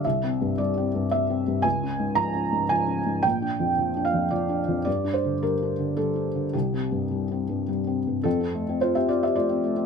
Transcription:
<<
  \new Staff \with { instrumentName = "Felt piano" } { \time 3/4 \key c \mixolydian \tempo 4 = 110 e''4 d''4 e''4 | aes''4 bes''4 aes''4 | g''4. f''8 d''8 r8 | d''8 c''8 bes'4 a'4 |
g'2 r4 | <c' a'>4 <f' c''>16 <g' e''>16 <f' d''>16 <g' e''>16 <f' d''>4 | }
  \new Staff \with { instrumentName = "Felt piano" } { \clef bass \time 3/4 \key c \mixolydian \tuplet 3/2 { c,8 c'8 g,8 g8 c'8 g,8 g8 c'8 g,8 } | \tuplet 3/2 { des,8 des'8 aes,8 f8 des'8 aes,8 f8 des'8 aes,8 } | \tuplet 3/2 { bes,,8 d'8 f,8 f8 d'8 f,8 f8 d'8 f,8 } | \tuplet 3/2 { g,8 d'8 d8 g8 d'8 d8 g8 d'8 d8 } |
\tuplet 3/2 { c,8 c'8 g,8 g8 c'8 g,8 g8 c'8 g,8 } | f,16 c'16 a16 c'8 c'8 c'16 a16 c'16 a16 c'16 | }
>>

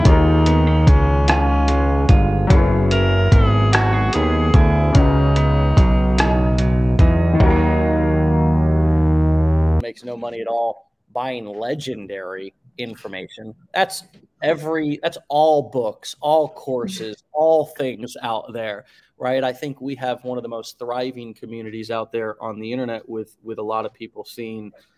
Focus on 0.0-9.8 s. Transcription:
<<
  \new Staff \with { instrumentName = "Tenor saxophone" } { \time 6/8 \key ees \phrygian \tempo 4. = 49 ees'4 des'8 des'4 r8 | r8 bes'8 aes'8 ges'8 aes'8 fes'8 | ees'2 r4 | r2. | }
  \new Staff \with { instrumentName = "Grand piano" } { \time 6/8 \key ees \phrygian <ees bes f' aes' bes'>2. | <ges ces' des' fes' aes'>2. | <des des' ees' ges' ces''>2. | <ees ees' ges' bes' bes''>2. | }
  \new Staff \with { instrumentName = "Clean electric guitar" } { \time 6/8 \key ees \phrygian <ees aes des' f'>8 ces'16 des'16 aes8 f'8 aes8 f'8 | ges8 fes'8 ces'8 ges'16 aes'16 ces'8 aes'8 | des8 ces'8 ges8 ees'8 ges8 ees'8 | <ees ges bes ees'>2. | }
  \new Staff \with { instrumentName = "Analog synth bass" } { \clef bass \time 6/8 \key ees \phrygian ees,4 des,4. g,,8 | ges,,4 aes,,4 ees,8 d,8 | des,4 ces,4. fes,8 | ees,2. | }
  \new DrumStaff \with { instrumentName = "Drums" } \drummode { \time 6/8 <hh bd>8 hh8 <hh bd>8 <hh ss>8 hh8 <hh bd>8 | <hh bd>8 hh8 <hh bd>8 <hh ss>8 hh8 <hh bd>8 | <hh bd>8 hh8 <hh bd>8 <hh ss>8 hh8 <hh bd>8 | <bd tomfh>4. r4. | }
>>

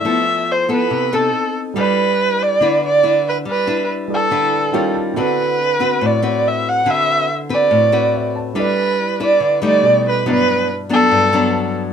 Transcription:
<<
  \new Staff \with { instrumentName = "Erhu" } { \time 4/4 \key g \major \tempo 4 = 141 e''4 c''8 b'4 a'4 r8 | b'4. d''4 d''4 b'8 | b'4 r8 a'2 r8 | b'2 d''8 d''8 e''8 fis''8 |
e''4 r8 d''2 r8 | b'4. d''4 d''4 b'8 | b'4 r8 a'2 r8 | }
  \new Staff \with { instrumentName = "Grand piano" } { \time 4/4 \key g \major << { r1 | r1 | r2. g''8 a''8 | r1 |
r2. e''8 a''8 | r1 | r2. a''4 | } \\ { r1 | <g e' a' b' d''>1~ | <g e' a' b' d''>4. <g e' a' b' d''>4. <ees f' g' bes' des''>4 | <d c' e' fis' a' b'>1~ |
<d c' e' fis' a' b'>1 | <g e' a' b' d''>2. <b, dis' g' a' d''>4 | <e' fis' b' d''>1 | } >> }
  \new Staff \with { instrumentName = "Nylon-string guitar" } { \time 4/4 \key g \major << { <b e' a'>4. <b e' a'>4 <c' ees' a'>4. | <d' e' b'>2 <d' e' b'>8 r8 <d' e' b'>4 | r8 <d' e' b'>4. <d' e' b'>4 <g des' f'>4 | <c' fis' b'>4 r8 <c' fis' b'>4 <c' fis' b'>4. |
<c' fis' b'>4 r8 <c' fis' b'>4 <c' fis' b'>4. | <d' e' b'>4 r8 <d' e' b'>4 <g a ees'>4. | <fis b d'>4 r8 <fis b d'>4 <fis b d'>4. | } \\ { f2 c4 r4 | g2 d2 | g2 d4 r4 | d2 a,2 |
d2 a,2 | g2 d4 r4 | g,2 g,2 | } >> }
>>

